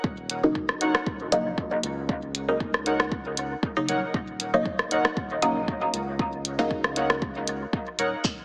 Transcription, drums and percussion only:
0.04 kick loud
0.30 closed hi-hat medium
0.55 kick loud
0.69 cross-stick medium
0.81 closed hi-hat medium
0.95 cross-stick medium
1.06 kick loud
1.32 closed hi-hat medium
1.58 kick loud
1.83 closed hi-hat medium
2.09 kick loud
2.35 closed hi-hat medium
2.60 kick loud
2.74 cross-stick medium
2.86 closed hi-hat medium
3.00 cross-stick medium
3.12 kick loud
3.37 closed hi-hat medium
3.63 kick loud
3.89 closed hi-hat medium
4.14 kick loud
4.40 closed hi-hat medium
4.65 kick loud
4.79 cross-stick medium
4.91 closed hi-hat medium
5.05 cross-stick medium
5.17 kick loud
5.42 closed hi-hat medium
5.68 kick loud
5.94 closed hi-hat medium
6.19 kick loud
6.45 closed hi-hat medium
6.71 kick loud
6.84 cross-stick medium
6.96 closed hi-hat medium
7.10 cross-stick medium
7.22 kick loud
7.47 closed hi-hat medium
7.73 kick loud
7.99 closed hi-hat medium
8.24 kick loud
8.24 shekere soft

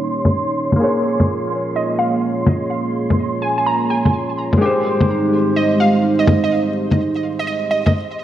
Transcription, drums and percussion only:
0.25 low bongo soft
0.72 low bongo soft
1.20 low bongo soft
2.47 low bongo medium
3.10 low bongo soft
4.05 low bongo soft
4.53 low bongo soft
5.00 low bongo soft
6.28 low bongo medium
6.91 low bongo soft
7.86 low bongo soft

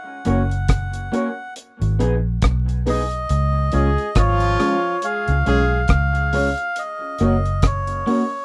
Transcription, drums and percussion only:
0.25 closed hi-hat medium
0.51 closed hi-hat soft
0.68 kick loud
0.68 cross-stick loud
0.68 closed hi-hat loud
0.93 closed hi-hat medium
1.14 closed hi-hat medium
1.56 closed hi-hat loud
1.82 closed hi-hat medium
2.00 closed hi-hat medium
2.42 kick loud
2.42 cross-stick loud
2.42 closed hi-hat medium
2.69 closed hi-hat soft
2.87 open hi-hat medium
3.11 closed hi-hat soft
3.29 closed hi-hat medium
3.72 closed hi-hat medium
3.98 closed hi-hat soft
4.15 kick loud
4.15 cross-stick loud
4.15 closed hi-hat loud
4.40 closed hi-hat medium
4.60 cross-stick medium
4.60 closed hi-hat medium
5.02 closed hi-hat loud
5.28 closed hi-hat medium
5.46 closed hi-hat medium
5.88 kick loud
5.88 cross-stick loud
5.88 closed hi-hat medium
6.15 closed hi-hat soft
6.33 open hi-hat medium
6.58 closed hi-hat soft
6.76 closed hi-hat loud
7.18 closed hi-hat medium
7.45 closed hi-hat soft
7.62 kick loud
7.62 cross-stick loud
7.62 closed hi-hat loud
7.87 closed hi-hat medium
8.07 open hi-hat medium

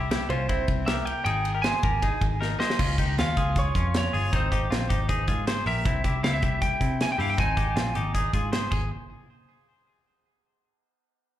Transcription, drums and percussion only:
0.11 snare loud
0.11 ride medium
0.30 ride medium
0.49 kick medium
0.49 ride medium
0.68 kick medium
0.68 ride medium
0.87 snare loud
0.87 ride medium
1.07 ride medium
1.26 ride medium
1.45 ride medium
1.64 snare loud
1.64 ride medium
1.83 kick loud
1.83 ride medium
2.02 kick medium
2.02 ride medium
2.21 kick medium
2.21 ride medium
2.42 snare medium
2.60 snare medium
2.70 snare loud
2.79 kick loud
2.79 crash loud
2.98 kick medium
2.98 closed hi-hat medium
3.19 snare loud
3.19 closed hi-hat medium
3.37 kick medium
3.37 closed hi-hat medium
3.56 kick medium
3.56 closed hi-hat medium
3.75 kick medium
3.75 closed hi-hat medium
3.94 snare loud
3.94 closed hi-hat medium
4.14 open hi-hat medium
4.33 kick loud
4.33 closed hi-hat loud
4.52 kick medium
4.52 closed hi-hat medium
4.72 snare loud
4.72 closed hi-hat medium
4.90 kick medium
4.90 closed hi-hat medium
5.09 kick medium
5.09 closed hi-hat medium
5.28 kick medium
5.28 closed hi-hat medium
5.47 snare loud
5.47 closed hi-hat medium
5.66 open hi-hat medium
5.85 kick loud
5.85 closed hi-hat loud
6.04 kick medium
6.04 closed hi-hat medium
6.24 snare loud
6.24 closed hi-hat medium
6.42 kick medium
6.42 closed hi-hat medium
6.62 kick medium
6.62 closed hi-hat medium
6.81 kick medium
6.81 closed hi-hat medium
7.01 snare loud
7.01 closed hi-hat medium
7.20 open hi-hat medium
7.38 kick loud
7.38 closed hi-hat medium
7.57 kick medium
7.57 closed hi-hat medium
7.77 snare loud
7.77 closed hi-hat medium
7.95 closed hi-hat medium
8.15 kick medium
8.15 closed hi-hat medium
8.33 kick medium
8.33 closed hi-hat medium
8.53 snare loud
8.53 closed hi-hat medium
8.72 kick medium
8.72 crash medium

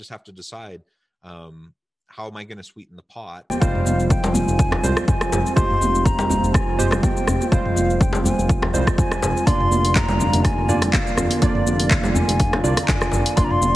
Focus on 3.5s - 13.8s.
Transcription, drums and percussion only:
3.51 shaker soft
3.61 kick loud
3.61 high conga medium
3.61 shaker medium
3.75 mid tom medium
3.85 high conga medium
3.85 shaker loud
4.00 shaker soft
4.10 kick loud
4.10 shaker medium
4.23 djembe slap loud
4.23 low conga loud
4.23 shaker soft
4.34 high conga loud
4.34 djembe tone medium
4.34 low conga loud
4.34 djembe bass medium
4.34 shaker medium
4.48 shaker soft
4.59 kick loud
4.59 shaker medium
4.71 cross-stick medium
4.71 djembe slap loud
4.71 djembe bass loud
4.84 djembe tone medium
4.84 shaker medium
4.97 cross-stick loud
4.97 high conga medium
4.97 djembe tone medium
4.97 shaker soft
5.08 kick loud
5.08 mid tom medium
5.08 djembe tone medium
5.08 shaker medium
5.21 cross-stick loud
5.21 djembe slap medium
5.21 shaker soft
5.32 mid tom medium
5.32 djembe slap loud
5.32 shaker medium
5.46 shaker soft
5.56 kick loud
5.56 high conga medium
5.56 shaker medium
5.70 mid tom medium
5.81 high conga medium
5.81 shaker loud
5.95 shaker soft
6.05 kick loud
6.05 shaker medium
6.18 djembe slap loud
6.18 low conga loud
6.18 shaker soft
6.29 high conga loud
6.29 djembe tone medium
6.29 low conga loud
6.29 djembe bass medium
6.29 shaker loud
6.44 shaker soft
6.54 kick loud
6.54 cross-stick medium
6.54 djembe tone medium
6.54 shaker medium
6.78 mid tom medium
6.78 high conga medium
6.78 shaker loud
6.91 cross-stick loud
6.91 djembe slap medium
6.91 djembe tone medium
6.91 low conga loud
6.91 shaker soft
7.03 kick loud
7.03 high conga loud
7.03 shaker medium
7.17 shaker soft
7.28 cross-stick medium
7.28 djembe bass medium
7.28 shaker medium
7.41 high conga medium
7.41 shaker soft
7.52 kick loud
7.52 high conga medium
7.52 shaker medium
7.65 mid tom medium
7.76 high conga medium
7.76 shaker loud
7.90 shaker soft
8.01 kick loud
8.01 shaker medium
8.13 djembe slap loud
8.13 low conga loud
8.13 shaker soft
8.24 djembe tone medium
8.24 high conga loud
8.24 djembe bass medium
8.24 low conga loud
8.24 shaker medium
8.39 shaker soft
8.49 kick loud
8.49 shaker medium
8.62 cross-stick medium
8.62 djembe slap loud
8.62 djembe bass medium
8.73 djembe tone medium
8.73 shaker medium
8.87 kick medium
8.87 cross-stick medium
8.87 high conga medium
8.87 djembe tone medium
8.87 shaker soft
8.98 kick loud
8.98 mid tom medium
8.98 djembe tone medium
8.98 shaker medium
9.11 cross-stick medium
9.11 djembe slap medium
9.11 shaker soft
9.22 mid tom medium
9.22 djembe slap loud
9.22 shaker medium
9.37 shaker soft
9.47 kick loud
9.47 closed hi-hat soft
9.47 high conga medium
9.47 shaker medium
9.60 mid tom medium
9.71 high conga medium
9.71 shaker medium
9.85 closed hi-hat medium
9.85 shaker soft
9.95 kick loud
9.95 clap loud
9.95 closed hi-hat soft
9.95 shaker medium
10.08 djembe slap medium
10.08 low conga loud
10.08 shaker soft
10.19 djembe tone medium
10.19 high conga medium
10.19 djembe bass medium
10.19 low conga medium
10.19 shaker medium
10.33 closed hi-hat medium
10.33 shaker soft
10.44 kick loud
10.44 cross-stick medium
10.44 closed hi-hat soft
10.44 djembe tone medium
10.44 shaker medium
10.69 mid tom medium
10.69 high conga medium
10.69 shaker medium
10.82 cross-stick medium
10.82 closed hi-hat medium
10.82 djembe slap medium
10.82 djembe tone medium
10.82 low conga loud
10.82 shaker soft
10.93 kick loud
10.93 clap loud
10.93 closed hi-hat soft
10.93 high conga loud
10.93 shaker medium
11.07 shaker soft
11.17 cross-stick medium
11.17 djembe bass medium
11.17 shaker loud
11.30 closed hi-hat medium
11.30 high conga medium
11.30 shaker soft
11.41 kick loud
11.41 closed hi-hat soft
11.41 high conga medium
11.41 shaker soft
11.55 mid tom medium
11.66 high conga medium
11.66 shaker medium
11.80 closed hi-hat medium
11.80 shaker soft
11.91 kick loud
11.91 clap loud
11.91 closed hi-hat soft
11.91 shaker medium
12.04 djembe slap medium
12.04 low conga loud
12.04 shaker soft
12.15 djembe tone medium
12.15 high conga loud
12.15 djembe bass medium
12.15 low conga loud
12.15 shaker medium
12.29 closed hi-hat medium
12.29 shaker soft
12.40 kick loud
12.40 closed hi-hat soft
12.40 shaker soft
12.53 cross-stick medium
12.53 djembe slap medium
12.53 djembe bass medium
12.63 djembe tone medium
12.63 shaker medium
12.77 cross-stick medium
12.77 closed hi-hat medium
12.77 djembe tone medium
12.77 high conga medium
12.77 shaker soft
12.88 kick loud
12.88 clap loud
12.88 closed hi-hat soft
12.88 mid tom medium
12.88 djembe tone medium
12.88 shaker medium
13.01 cross-stick medium
13.01 djembe slap medium
13.01 shaker soft
13.12 mid tom medium
13.12 djembe slap medium
13.12 shaker medium
13.26 closed hi-hat medium
13.26 shaker soft
13.37 kick loud
13.37 closed hi-hat soft
13.37 high conga medium
13.37 shaker soft
13.51 mid tom medium
13.61 high conga medium
13.61 shaker medium

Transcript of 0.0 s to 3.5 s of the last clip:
just have to decide um, how am i going to sweeten the pot?